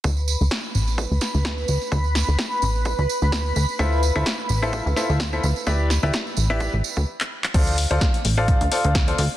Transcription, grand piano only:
X:1
M:4/4
L:1/16
Q:"Swing 16ths" 1/4=128
K:Ddor
V:1 name="Grand piano"
z16 | z16 | [EFAce]2 z [EFAce] z3 [EFAce]2 z [EFAce]2 z [EFAce] z2 | [EGBde]2 z [EGBde] z3 [EGBde]2 z6 z |
[FAcdf]2 z [FAcdf] z3 [FAcdf]2 z [FAcdf]2 z [FAcdf] z2 |]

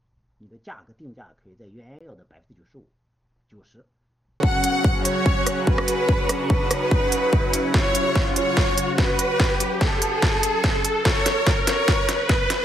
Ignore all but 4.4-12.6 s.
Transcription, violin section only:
X:1
M:4/4
L:1/8
Q:"Swing 16ths" 1/4=145
K:F#m
V:1 name="Violin section"
f3 c3 B2- | B2 B6 | c3 c3 B2- | B2 A6 |
c3 c3 B2 |]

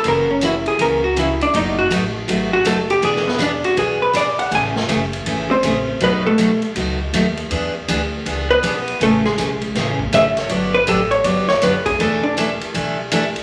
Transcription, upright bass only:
X:1
M:4/4
L:1/8
Q:"Swing" 1/4=161
K:A
V:1 name="Upright bass" clef=bass
F,,,4 C,,4 | F,,,2 A,,,2 G,,,2 F,,,2 | E,,,4 B,,,4 | A,,,2 F,,,2 G,,,2 A,,,2 |
B,,,4 C,,2 ^D,,2 | E,,2 D,,2 C,,2 B,,,2 | A,,,2 B,,,2 A,,,2 G,,,2 | =G,,,2 A,,,2 G,,,2 F,,,2 |
E,,,4 B,,,4 |]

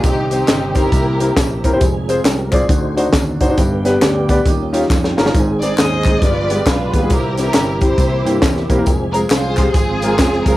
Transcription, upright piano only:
X:1
M:4/4
L:1/16
Q:"Swing" 1/4=136
K:Cm
V:1 name="Upright piano"
z2 [CEGc] z3 [CEGc] z3 [C=EGB] z3 [CEGB] [CEGc] | z2 [CFAc] z3 [CFAd] z3 [DE^Fc] z3 [DEFc] [DEFc] | z2 [=B,DG=B] z3 [B,DGd] z3 [_DEFG] z3 [DEF_B] [DEFB] | z2 [A,CEA] z3 [A,CEA] z3 [A,=B,FG] z3 [A,B,FG] [A,B,FA] |
z2 [G,C=EG] z3 [G,CEG] z3 [B,CEG] z3 [B,CEG] [B,CEB] | z2 [A,CFA] z3 [A,CFG] z3 [A,CFB] z3 [A,CFA] z |]
V:2 name="Upright piano" clef=bass
C,6 z2 C,6 z2 | z8 D,6 z2 | G,,6 z2 E,6 z2 | A,,6 z2 G,,6 z2 |
C,6 z2 C,6 z2 | z16 |]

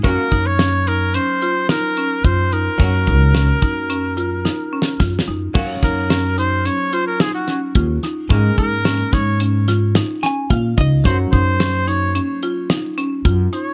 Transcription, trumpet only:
X:1
M:5/4
L:1/16
Q:1/4=109
K:Gblyd
V:1 name="Trumpet"
B3 d3 B2 c4 B4 c2 B2- | B16 z4 | z2 B4 c2 d2 c B A G2 z4 z | B2 B4 d2 z12 |
c2 c4 d2 z8 z2 d2 |]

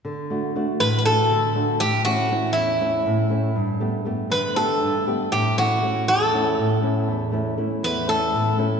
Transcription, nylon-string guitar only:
X:1
M:7/8
L:1/8
Q:1/4=119
K:D
V:1 name="Nylon-string guitar"
D, [A,DF] [A,DF] A,, [A,DF] D, [A,DF] | A,, [A,CE] [A,CE] E,, [A,CE] A,, [A,CE] | G,, [A,B,G] [A,B,G] D, [A,B,G] G,, [A,B,G] | A,, [A,CE] [A,CE] E,, [A,CE] A,, [A,CE] |
E,, [A,CE] [A,CE] E,, [A,CE] A,, [A,CE] |]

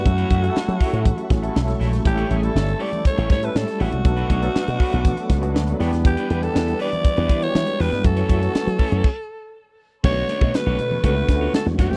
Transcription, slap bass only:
X:1
M:4/4
L:1/16
Q:1/4=120
K:Bm
V:1 name="Slap bass" clef=bass
F,,2 F,,2 z F, z A,,2 z A,,,2 B,,,2 ^A,,,2 | A,,,2 A,,,2 G,,,2 z3 A,,, A,,2 A,, z A,,, =C,, | B,,,2 B,,,2 z B,, z B,,,2 z C,,2 D,,2 E,,2- | E,,2 E,,2 E,,2 z3 E,, E,2 E, z E,, G,, |
F,,2 F,,2 z F, z F,, z8 | B,,,2 z B,, z B,,, B,,2 C,,2 D,,2 z E,, F,, =F,, |]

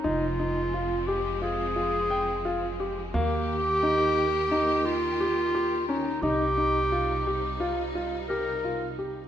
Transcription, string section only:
X:1
M:9/8
L:1/8
Q:3/8=58
K:Fm
V:1 name="String section" clef=bass
[F,A,C]8- [F,A,C] | [E,B,G]8- [E,B,G] | [C,G,E]8- [C,G,E] |]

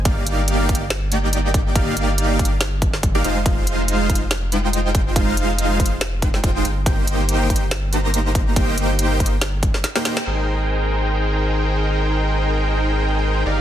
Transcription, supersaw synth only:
X:1
M:4/4
L:1/16
Q:"Swing 16ths" 1/4=141
K:Ablyd
V:1 name="Supersaw synth"
[B,EGdf]2 [B,EGdf]4 [B,EGf] z3 [B,EGdg]6 | [B,EGdf]2 [B,EGdf]4 [B,EGdf] z6 [B,EGdf] [A,EFcf] z | [A,EFcf]2 [A,EFcf]4 [A,EF] z3 [A,EFcg]6 | [A,EFcf]2 [A,EFcf]4 [A,EFcf] z3 [A,EFcg]4 z2 |
[B,EGcg]2 [B,EGcg]4 [Ecg] z3 [B,EGcb]6 | [B,EGcg]2 [B,EGcg]4 [B,EGcg] z6 [B,EGcg] [B,EGcg] z | [EABcg]16- | [EABcg]12- [EABcg]2 [EGBdf]2 |]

